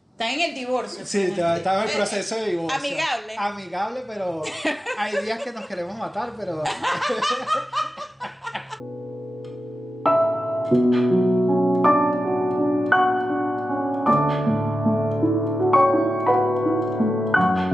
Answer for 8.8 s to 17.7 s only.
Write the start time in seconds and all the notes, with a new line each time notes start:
Already playing: B2 C#4 D4 E4 A4 B4
10.06 E5 B5 E6
10.71 B2
11.10 F#3
11.48 C#4
11.84 D4 D5 A5 D6
12.25 F#4
12.58 D4
12.92 F#4 F#5 C#6 F#6
13.30 D4
13.69 C#4
14.06 D2 D5 A5 D6
14.46 A2
14.85 A3
15.23 E4
15.60 F#4
15.73 C#5 G5 C#6
15.93 E4
16.26 F#4 B4 F#5 B5
16.66 E4
16.99 A3
17.34 F#2 F#5 C#6 F#6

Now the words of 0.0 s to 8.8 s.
están en el divorcio. sí, estamos en el proceso de divorcio. Amigable. Amigable, pero hay días que nos queremos matar, pero...